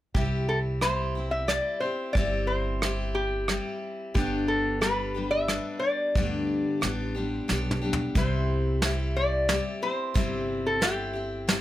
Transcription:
0.14 1.58 C2 medium
0.14 0.82 C3 medium
0.14 0.82 G3 medium
0.14 0.82 C4 medium
0.14 0.83 E4 medium
0.14 0.48 G4 medium
0.14 0.85 G4 medium
0.14 kick medium
0.49 0.58 A4 medium
0.81 1.15 G3 medium
0.81 1.16 C4 medium
0.81 1.16 E4 medium
0.81 1.28 C5 medium
0.81 cross-stick medium
0.86 1.14 G4 medium
1.15 1.47 C4 soft
1.15 1.49 E4 soft
1.15 1.49 G4 soft
1.31 1.49 E5 medium
1.48 1.81 G3 soft
1.48 1.82 C4 soft
1.48 1.82 E4 soft
1.48 1.81 G4 soft
1.48 1.80 D5 medium
1.48 cross-stick medium
1.80 2.16 E4 soft
1.80 2.15 G4 soft
1.80 2.16 C5 medium
1.85 2.15 C4 soft
2.13 3.58 G1 medium
2.13 2.82 C3 medium
2.13 2.81 G3 medium
2.13 2.82 C4 medium
2.13 2.82 E4 medium
2.13 2.48 D5 medium
2.13 kick loud
2.18 2.84 G4 medium
2.47 3.17 C5 medium
2.82 3.47 G3 medium
2.82 3.48 C4 medium
2.82 3.48 E4 medium
2.82 3.51 G4 medium
2.82 cross-stick medium
3.15 3.78 G4 medium
3.48 4.15 G3 soft
3.48 4.15 C4 soft
3.48 4.16 E4 medium
3.48 4.16 G4 medium
3.48 cross-stick medium
4.14 5.58 G1 medium
4.14 4.82 G2 medium
4.14 4.82 D3 medium
4.14 4.81 G3 medium
4.14 4.81 B3 medium
4.14 4.82 D4 medium
4.14 4.46 G4 medium
4.14 4.84 G4 medium
4.14 kick loud
4.48 4.81 A4 medium
4.81 5.15 G3 medium
4.81 5.15 B3 medium
4.81 5.15 D4 medium
4.81 5.13 G4 medium
4.81 5.33 B4 medium
4.81 cross-stick medium
5.14 5.47 G3 soft
5.14 5.48 B3 soft
5.14 5.49 D4 soft
5.14 5.48 G4 soft
5.31 5.83 E5 loud
5.48 6.16 G3 soft
5.48 6.16 B3 medium
5.48 6.16 D4 medium
5.48 6.18 G4 medium
5.48 cross-stick medium
5.79 7.08 D5 medium
6.15 6.63 D2 medium
6.15 6.82 G2 medium
6.15 6.83 D3 medium
6.15 6.80 G3 medium
6.15 6.81 B3 medium
6.15 6.83 D4 medium
6.15 6.83 G4 medium
6.15 kick loud
6.81 7.39 A1 medium
6.81 7.15 G3 medium
6.81 7.15 B3 medium
6.81 7.15 D4 medium
6.81 7.13 G4 medium
6.81 cross-stick medium
7.08 7.77 C5 medium
7.15 7.47 G3 soft
7.15 7.48 B3 soft
7.15 7.49 D4 soft
7.15 7.48 G4 soft
7.48 8.06 B1 medium
7.48 7.82 G3 medium
7.48 7.82 B3 medium
7.48 7.81 D4 medium
7.48 7.80 G4 medium
7.48 snare soft
7.71 mid tom medium
7.82 8.15 G3 soft
7.82 8.16 B3 soft
7.82 8.16 D4 soft
7.82 8.15 G4 soft
7.93 floor tom medium
8.15 9.58 C2 medium
8.15 8.82 C3 medium
8.15 8.82 G3 medium
8.15 8.82 C4 medium
8.15 8.83 E4 medium
8.15 8.85 G4 medium
8.15 9.12 C5 medium
8.15 kick loud
8.15 closed hi-hat medium
8.82 9.48 G3 medium
8.82 9.49 C4 medium
8.82 9.49 E4 medium
8.82 9.52 G4 medium
8.82 snare medium
8.82 closed hi-hat medium
9.16 9.78 D5 medium
9.48 9.82 G3 medium
9.48 9.83 C4 medium
9.48 9.82 E4 medium
9.48 9.81 G4 medium
9.48 snare medium
9.48 closed hi-hat medium
9.82 10.14 C4 soft
9.82 10.15 E4 soft
9.82 10.15 G4 soft
9.82 10.68 C5 medium
10.14 11.58 G1 medium
10.14 10.81 C3 medium
10.14 10.81 G3 medium
10.14 10.81 C4 medium
10.14 10.82 E4 medium
10.14 10.84 G4 medium
10.14 kick loud
10.14 closed hi-hat medium
10.67 10.83 A4 medium
10.81 11.15 G3 medium
10.81 11.15 C4 medium
10.81 11.14 E4 medium
10.81 11.60 G4 medium
10.81 11.12 G4 medium
10.81 snare medium
10.81 closed hi-hat medium
11.13 11.47 C4 soft
11.13 11.49 E4 soft
11.13 11.47 G4 soft
11.48 11.60 G3 medium
11.48 11.60 C4 medium
11.48 11.60 E4 medium
11.48 11.60 G4 medium
11.48 snare medium
11.48 closed hi-hat medium

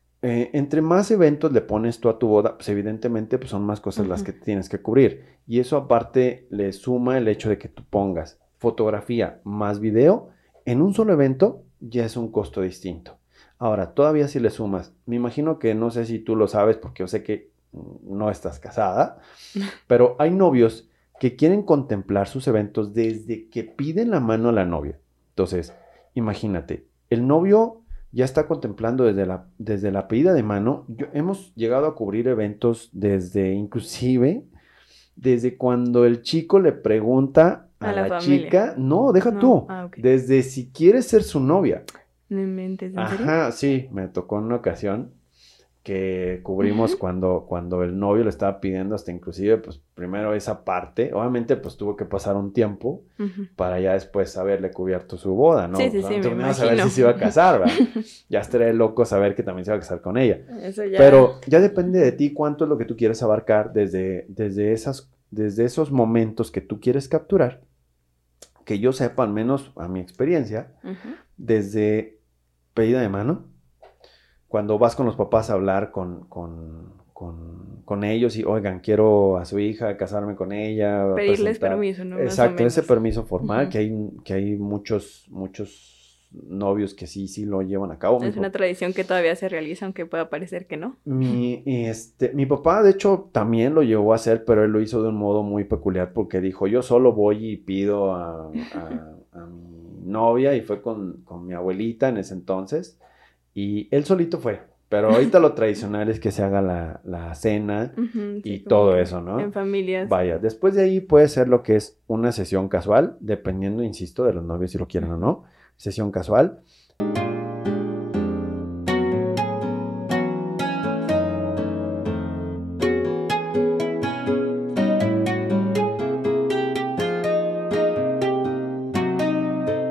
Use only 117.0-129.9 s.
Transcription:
117.00 117.13 A#2 medium
117.00 117.61 G#3 medium
117.00 117.61 D4 medium
117.00 117.15 D#4 medium
117.00 117.61 G4 medium
117.15 118.11 A#2 medium
117.15 118.59 F4 medium
117.65 118.10 G#3 medium
117.65 118.10 D4 soft
117.65 118.10 G4 medium
118.14 119.09 F2 medium
118.14 118.62 G#3 medium
118.14 118.62 D4 medium
118.14 118.63 G4 medium
118.86 119.56 F#3 medium
118.86 119.57 B3 medium
118.86 119.57 C#4 medium
118.86 119.37 F#4 medium
119.12 120.07 A2 medium
119.37 120.11 G#4 medium
119.61 120.06 F#3 soft
119.61 120.06 B3 medium
119.61 120.06 C#4 medium
120.09 120.82 E3 medium
120.09 120.79 F#3 soft
120.09 120.80 B3 medium
120.09 120.80 C#4 soft
120.09 120.61 F#4 medium
120.59 121.08 C#4 medium
120.83 121.53 E3 medium
120.83 121.53 A3 medium
120.83 121.53 C#4 medium
121.08 122.04 F#2 medium
121.08 122.52 D#4 medium
121.57 122.02 E3 soft
121.57 122.02 A3 medium
121.57 122.02 C#4 medium
122.05 123.01 F2 medium
122.05 122.55 D#3 medium
122.05 122.55 A3 medium
122.80 123.49 B3 soft
122.80 123.50 C#4 medium
122.80 123.29 F#4 medium
122.80 123.50 G#4 medium
123.05 124.00 E3 medium
123.30 123.75 G#4 loud
123.54 124.02 B3 medium
123.54 124.03 C#4 medium
123.54 124.03 G#4 medium
123.80 124.04 E4 medium
124.02 124.98 B2 medium
124.02 124.48 C#4 medium
124.26 124.72 B3 medium
124.26 124.72 C#4 medium
124.26 124.72 G#4 medium
124.76 125.46 G3 medium
124.76 125.46 C#4 medium
124.76 125.02 D#4 medium
124.76 125.46 F#4 medium
125.00 125.96 A2 medium
125.00 125.26 E4 medium
125.26 125.75 F#4 medium
125.50 125.83 G3 medium
125.50 125.83 C#4 medium
125.50 125.83 F#4 medium
125.75 126.69 G#4 medium
125.99 126.94 C3 medium
125.99 126.13 A#3 medium
125.99 126.13 E4 soft
125.99 126.13 G#4 medium
126.24 126.93 A#3 medium
126.24 126.93 E4 medium
126.24 126.94 G#4 medium
126.50 126.72 G4 medium
126.75 126.97 G4 medium
126.97 127.93 F3 medium
126.97 127.67 A#3 soft
126.97 127.67 D#4 medium
126.97 127.23 F4 medium
126.97 127.67 G#4 medium
127.24 127.72 D#4 medium
127.71 128.40 A#3 medium
127.71 128.40 D#4 medium
127.71 128.22 D#4 medium
127.71 128.40 G#4 medium
127.96 128.91 C3 medium
128.22 128.95 G4 medium
128.44 128.76 A#3 medium
128.44 128.76 D#4 soft
128.94 129.89 C3 medium
128.94 129.63 F#3 medium
128.94 129.63 A#3 soft
128.94 129.63 D#4 medium
128.94 129.19 F#4 medium
129.19 129.90 D#4 medium
129.67 129.90 C4 medium
129.67 129.90 D#4 medium
129.67 129.90 A4 medium

